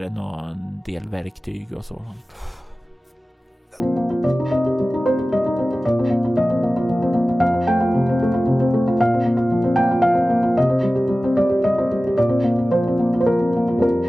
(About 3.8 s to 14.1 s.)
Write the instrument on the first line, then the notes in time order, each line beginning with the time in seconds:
felt piano
Already playing: A#2 F3 A#3 C4 F4 A#4 C5
3.82 C4
3.96 A#3
4.10 F4
4.24 C3 D5
4.40 D#4
4.51 C4 D#5
4.66 G4
4.80 G3
4.94 D#4
5.06 C4 C5
5.19 G4
5.32 G3 D#5
5.46 D#4
5.59 C4
5.73 G4
5.85 A#2 D5
5.99 C4
6.10 A#3
6.25 F4
6.37 F3 D#5
6.50 C4
6.63 A#3
6.76 F4
6.89 F3
7.02 C4
7.14 A#3
7.29 F4
7.40 F2 F5
7.54 C4
7.67 A3 G5
7.81 F4
7.95 C3
8.09 C4
8.22 A3
8.34 F4
8.47 C3
8.60 C4
8.74 A3
8.88 F4
9.00 A#2 F5
9.14 C4
9.25 A#3
9.37 F4
9.52 F3
9.64 C4
9.76 A#3 G5
9.91 F4
10.02 F3 F5
10.14 C4
10.30 A#3
10.43 F4
10.57 C3 D#5
10.70 C4
10.83 G3
10.95 G4
11.09 G3
11.24 C4
11.37 G3 D5
11.49 G4
11.64 G3 D#5
11.78 C4
11.92 G3
12.07 G4
12.18 A#2 D5
12.29 C4
12.44 A#3
12.59 F4
12.71 F3 C5
12.87 C4
12.99 A#3
13.14 F4
13.20 C5
13.26 F3 A#4
13.39 C4
13.56 A#3
13.68 F4
13.78 F2 G3 C4 F4
13.82 A#4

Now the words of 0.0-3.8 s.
och en del verktyg och sådant. Jag